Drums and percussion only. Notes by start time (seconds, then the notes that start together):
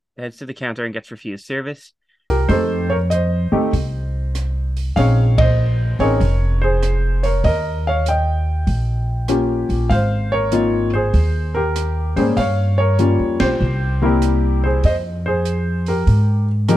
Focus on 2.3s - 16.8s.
2.49 kick, open hi-hat
3.11 closed hi-hat
3.73 kick, open hi-hat
4.35 cross-stick, closed hi-hat
4.77 open hi-hat
4.97 kick, open hi-hat
5.38 kick, ride
6.00 open hi-hat
6.21 kick, open hi-hat
6.83 cross-stick, closed hi-hat
7.24 open hi-hat
7.44 kick, open hi-hat
8.06 closed hi-hat
8.67 kick, open hi-hat
9.28 cross-stick, closed hi-hat
9.70 open hi-hat
9.90 kick, open hi-hat
10.52 closed hi-hat
11.14 kick, open hi-hat
11.76 cross-stick, closed hi-hat
12.17 open hi-hat
12.37 kick, open hi-hat
12.99 closed hi-hat
13.40 snare, ride
14.22 cross-stick, closed hi-hat
14.84 kick, open hi-hat
15.45 closed hi-hat
15.86 open hi-hat
16.07 kick, open hi-hat
16.68 cross-stick, closed hi-hat